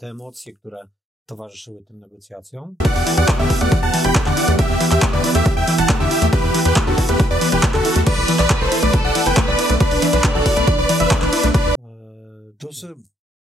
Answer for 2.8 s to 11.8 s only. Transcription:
Already playing: ambient pad E3 B3 F#4 G4
2.85 synth pluck E3 F#5, supersaw synth D5 F#5, kick, closed hi-hat
2.96 analog synth bass E2, open hi-hat
3.07 synth pluck E3, open hi-hat
3.17 analog synth bass E2, synth pluck E3 F#5, supersaw synth D5 F#5, closed hi-hat
3.28 synth pluck A3, kick, clap, closed hi-hat
3.39 analog synth bass E2, synth pluck D3 E5, supersaw synth G4 E5
3.50 synth pluck E4, kick, open hi-hat
3.61 analog synth bass E2, synth pluck A3 F#5, supersaw synth D5 F#5, closed hi-hat
3.72 synth pluck E3, kick, closed hi-hat
3.83 analog synth bass E2, supersaw synth F#5 A5, synth pluck A5
3.94 synth pluck E3, open hi-hat
4.04 analog synth bass E1, synth pluck E3 B5, supersaw synth G5 B5, closed hi-hat
4.15 synth pluck A3, kick, clap, closed hi-hat
4.26 analog synth bass E2, synth pluck D3 F#5, supersaw synth D5 F#5, clap
4.37 synth pluck E4, open hi-hat
4.48 analog synth bass E2, synth pluck A3, closed hi-hat
4.59 synth pluck E3 E5, ambient pad E4, supersaw synth G4 E5, kick, closed hi-hat
4.70 analog synth bass E2
4.80 synth pluck E3, open hi-hat
4.91 analog synth bass E2, synth pluck E3 E5, supersaw synth G4 E5, clap, closed hi-hat
5.02 synth pluck A3, kick, clap, closed hi-hat
5.13 analog synth bass E2, synth pluck D3 D5, supersaw synth B4 D5
5.24 synth pluck E4, open hi-hat
5.35 analog synth bass E2, synth pluck A3 E5, supersaw synth G4 E5, closed hi-hat
5.46 synth pluck E3, kick, closed hi-hat
5.57 analog synth bass E2, supersaw synth E5 G5, synth pluck G5
5.68 synth pluck E3, open hi-hat
5.78 analog synth bass E1, synth pluck E3 A5, supersaw synth F#5 A5, closed hi-hat
5.89 synth pluck A3, kick, clap, closed hi-hat
6.00 analog synth bass E2, synth pluck D3 E5, supersaw synth G4 E5
6.11 synth pluck E4, open hi-hat
6.22 analog synth bass E2, synth pluck A3, closed hi-hat
6.33 synth pluck E3 B4, supersaw synth G4 B4, kick, closed hi-hat
6.43 analog synth bass E2
6.54 synth pluck E3, open hi-hat
6.65 analog synth bass E2, synth pluck E3 B4, supersaw synth G4 B4, closed hi-hat
6.76 synth pluck A3, kick, clap, closed hi-hat
6.87 analog synth bass E2, synth pluck D3 A4, supersaw synth F#4 A4
6.98 synth pluck E4, kick, open hi-hat
7.09 analog synth bass E2, synth pluck A3 B4, supersaw synth G4 B4, closed hi-hat
7.20 synth pluck E3, kick, closed hi-hat
7.30 analog synth bass E2, supersaw synth B4 D5, synth pluck D5
7.41 synth pluck E3, open hi-hat
7.52 analog synth bass E1, synth pluck E3 B4, supersaw synth G4 B4, closed hi-hat
7.63 synth pluck A3, kick, clap, closed hi-hat
7.74 analog synth bass E2, synth pluck D3 A4, supersaw synth F#4 A4, clap
7.85 synth pluck E4, open hi-hat
7.96 analog synth bass E2, synth pluck A3, closed hi-hat
8.06 synth pluck E3 D5, ambient pad B3 D4, violin section B4, supersaw synth B4 D5, kick, closed hi-hat, crash, ride
8.17 analog synth bass B1
8.28 synth pluck E3, open hi-hat, ride
8.39 analog synth bass B1, synth pluck E3 D5, supersaw synth B4 D5, clap, closed hi-hat
8.50 synth pluck A3, kick, clap, closed hi-hat, ride
8.61 analog synth bass B1, synth pluck E3 C5, supersaw synth A4 C5
8.72 synth pluck E4, open hi-hat, ride
8.83 analog synth bass B1, synth pluck A3 D5, supersaw synth B4 D5, closed hi-hat
8.93 synth pluck E3, violin section A4, kick, closed hi-hat, ride
9.04 analog synth bass B1, supersaw synth D5 F#5, synth pluck F#5
9.15 synth pluck E3, open hi-hat, ride
9.26 analog synth bass F#1, synth pluck E3 G5, supersaw synth B4 G5, closed hi-hat
9.37 synth pluck A3, violin section B4, kick, clap, closed hi-hat, ride
9.48 analog synth bass B1, synth pluck E3 D5, supersaw synth B4 D5
9.59 synth pluck E4, open hi-hat, ride
9.70 analog synth bass B1, synth pluck A3, closed hi-hat
9.80 synth pluck E3 B4, supersaw synth D4 B4, violin section D5, kick, closed hi-hat, ride
9.91 analog synth bass B1, open hi-hat
10.02 synth pluck E3, open hi-hat, ride
10.13 analog synth bass B1, synth pluck E3 B4, supersaw synth D4 B4, closed hi-hat
10.24 synth pluck A3, kick, clap, closed hi-hat, ride
10.35 analog synth bass B1, synth pluck E3 A4, supersaw synth F#4 A4
10.46 synth pluck E4, kick, open hi-hat, ride
10.56 analog synth bass B1, synth pluck A3 B4, supersaw synth D4 B4, closed hi-hat
10.67 synth pluck E3, kick, closed hi-hat, ride
10.78 analog synth bass B1, supersaw synth B4 D5, synth pluck D5
10.89 synth pluck E3, open hi-hat, ride
11.00 analog synth bass F#1, synth pluck E3 E5, supersaw synth B4 E5, closed hi-hat
11.11 synth pluck A3, kick, clap, closed hi-hat, ride
11.22 analog synth bass B1, synth pluck E3 B4, supersaw synth D4 B4, clap
11.33 synth pluck E4, open hi-hat, ride
11.43 analog synth bass B1, synth pluck A3, closed hi-hat
11.54 ambient pad D3 A3, synth pluck E3 B4, supersaw synth D4 B4, violin section D5, kick, closed hi-hat, ride
11.65 analog synth bass D2

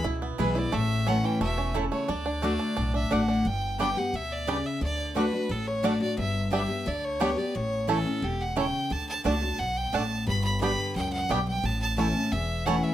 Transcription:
Already playing: five-string banjo G#3
0.04 upright bass C#2, steel-string acoustic guitar B2, five-string banjo E4
0.22 five-string banjo B3
0.38 upright bass B1, steel-string acoustic guitar E3 G#3 B3 E4, mandolin B3 E4 B4 G#5, five-string banjo E4, fiddle B4
0.55 steel-string acoustic guitar B3 E4, five-string banjo E4, fiddle D5
0.72 upright bass A1, steel-string acoustic guitar A2, five-string banjo A3, fiddle E5
1.06 steel-string acoustic guitar E3 A3 C#4 E4, mandolin A3 E4 C#5 A5, five-string banjo C#4, fiddle F#5
1.24 five-string banjo E3, fiddle G5
1.41 upright bass E1, steel-string acoustic guitar B2, five-string banjo A3, fiddle E5
1.58 five-string banjo C#4
1.74 steel-string acoustic guitar C#3, mandolin A3 E4 C#5 A5, five-string banjo E4
1.92 five-string banjo A3, fiddle C#5
2.08 upright bass D2, steel-string acoustic guitar D3, five-string banjo D4, fiddle D5
2.26 five-string banjo D4
2.42 steel-string acoustic guitar D3 A3 D4 F#4, five-string banjo A3, mandolin A3 F#4 D5 F#5
2.59 five-string banjo D4
2.77 upright bass B1, steel-string acoustic guitar A2, five-string banjo D4
2.94 five-string banjo D4, fiddle E5
3.11 upright bass A1, steel-string acoustic guitar D3 A3 D4 F#4, mandolin A3 F#4 D5 F#5, five-string banjo D4, fiddle F#5
3.28 five-string banjo D4
3.45 upright bass G1, steel-string acoustic guitar G2, fiddle G5
3.78 steel-string acoustic guitar D3 G3 B3 G4, five-string banjo G3 B3 D4, mandolin B3 G4 D5 G5, fiddle G5
3.97 steel-string acoustic guitar B3 G4, fiddle F#5
4.13 upright bass D2, steel-string acoustic guitar B2, fiddle E5
4.32 fiddle D5
4.47 steel-string acoustic guitar C#3, five-string banjo G3 B3 D4, mandolin B3 G4 D5 G5
4.66 fiddle E5
4.81 upright bass D2, steel-string acoustic guitar D3, fiddle D5
5.15 steel-string acoustic guitar D3 A3 D4 F#4, mandolin A3 F#4 D5 F#5, five-string banjo A3 D4, fiddle B4
5.32 steel-string acoustic guitar D4 F#4
5.49 upright bass A1, steel-string acoustic guitar A2, fiddle A4
5.67 fiddle C#5
5.83 steel-string acoustic guitar D3 A3 D4 F#4, mandolin A3 F#4 D5 F#5, five-string banjo A3 D4, fiddle D5
6.00 steel-string acoustic guitar D4 F#4, fiddle D5
6.17 upright bass G1, steel-string acoustic guitar G2, fiddle E5
6.51 steel-string acoustic guitar D3 G3 B3 G4, five-string banjo G3 B3 D4, mandolin B3 G4 D5 G5, fiddle E5
6.68 steel-string acoustic guitar B3 G4
6.86 upright bass D2, steel-string acoustic guitar D3, fiddle D5
7.05 fiddle C#5
7.20 steel-string acoustic guitar D3 G3 B3 G4, five-string banjo G3 B3 D4, mandolin B3 G4 D5 G5
7.37 steel-string acoustic guitar B3 G4, fiddle D5
7.55 upright bass A1, steel-string acoustic guitar A2, fiddle C#5
7.87 steel-string acoustic guitar E3 A3 C#4 E4, mandolin A3 E4 C#5 A5, five-string banjo A3 C#4 E4, fiddle A4
8.05 steel-string acoustic guitar C#4 E4
8.22 upright bass E1, steel-string acoustic guitar B2, fiddle G4
8.41 fiddle F#5
8.56 steel-string acoustic guitar C#3, mandolin A3 E4 C#5 A5, five-string banjo A3 C#4 E4, fiddle G5
8.90 upright bass D2, steel-string acoustic guitar D3, fiddle A5
9.09 fiddle A5
9.24 upright bass C#2, steel-string acoustic guitar D3 A3 D4 F#4, mandolin A3 F#4 D5 F#5, five-string banjo A3 D4, fiddle A5
9.41 steel-string acoustic guitar D4 F#4
9.58 upright bass B1, steel-string acoustic guitar B2, fiddle F#5
9.77 fiddle G5
9.93 upright bass A1, steel-string acoustic guitar A2, mandolin A3 F#4 D5 F#5, five-string banjo A3 D4, fiddle A5
10.27 upright bass G1, steel-string acoustic guitar G2, fiddle B5
10.44 fiddle B5
10.60 steel-string acoustic guitar D3 G3 B3 G4, five-string banjo G3 B3 D4, mandolin B3 G4 D5 G5, fiddle B5
10.96 upright bass C#2, steel-string acoustic guitar F#2, fiddle G5
11.13 fiddle F#5
11.29 upright bass B1, steel-string acoustic guitar G2, five-string banjo G3 B3 D4, mandolin B3 G4 D5 G5, fiddle G5
11.48 fiddle G5
11.63 upright bass A1, steel-string acoustic guitar A2, fiddle A5
11.82 fiddle A5
11.97 steel-string acoustic guitar E3 A3 C#4 E4, mandolin A3 E4 C#5 A5, five-string banjo A3 C#4 E4, fiddle A5
12.15 steel-string acoustic guitar C#4 E4
12.32 upright bass E1, steel-string acoustic guitar E2, fiddle E5
12.66 steel-string acoustic guitar E3 A3 C#4 E4, mandolin A3 E4 C#5 A5, five-string banjo A3 C#4 E4, fiddle F#5
12.83 fiddle E5

